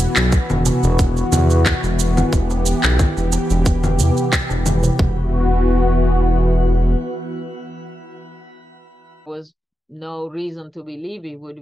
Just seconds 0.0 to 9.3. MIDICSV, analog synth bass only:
0, 0, Header, 1, 2, 480
1, 0, Start_track
1, 0, Key_signature, 1, "minor"
1, 0, Tempo, 666667
1, 1674, Time_signature, 4, 2, 24, 8
1, 6666, End_track
2, 0, Start_track
2, 0, Title_t, "Analog synth bass"
2, 0, Program_c, 0, 38
2, 118, Note_on_c, 0, 35, 89
2, 270, Note_off_c, 0, 35, 0
2, 358, Note_on_c, 0, 28, 84
2, 510, Note_off_c, 0, 28, 0
2, 598, Note_on_c, 0, 28, 105
2, 889, Note_off_c, 0, 28, 0
2, 950, Note_on_c, 0, 40, 87
2, 1248, Note_off_c, 0, 40, 0
2, 1319, Note_on_c, 0, 28, 77
2, 1609, Note_off_c, 0, 28, 0
2, 1675, Note_on_c, 0, 28, 97
2, 1970, Note_off_c, 0, 28, 0
2, 2042, Note_on_c, 0, 35, 89
2, 2193, Note_off_c, 0, 35, 0
2, 2282, Note_on_c, 0, 28, 78
2, 2432, Note_off_c, 0, 28, 0
2, 2522, Note_on_c, 0, 28, 107
2, 2873, Note_on_c, 0, 40, 84
2, 2884, Note_off_c, 0, 28, 0
2, 2956, Note_off_c, 0, 40, 0
2, 3240, Note_on_c, 0, 28, 81
2, 3530, Note_off_c, 0, 28, 0
2, 3594, Note_on_c, 0, 28, 91
2, 5005, Note_off_c, 0, 28, 0
2, 6666, End_track
0, 0, End_of_file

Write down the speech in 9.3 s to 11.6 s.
was no reason to believe it would